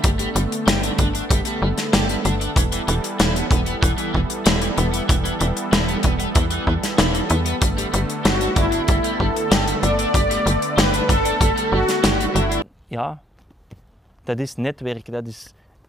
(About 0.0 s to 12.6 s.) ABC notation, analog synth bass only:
X:1
M:4/4
L:1/8
Q:1/4=95
K:G
V:1 name="Analog synth bass" clef=bass
G,,, G,,, G,,, G,,, G,,, G,,, G,,, G,,, | E,,, E,,, E,,, E,,, E,,, E,,, E,,, E,,, | E,,, E,,, E,,, E,,, E,, E,, E,,, E,, | G,,, G,,, G,,, G,,, G,,, G,,, G,,, G,,, |
G,,, G,,, G,,, G,,, G,,, G,,, G,,, G,,, |]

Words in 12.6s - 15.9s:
ja, dat is netwerken, dat is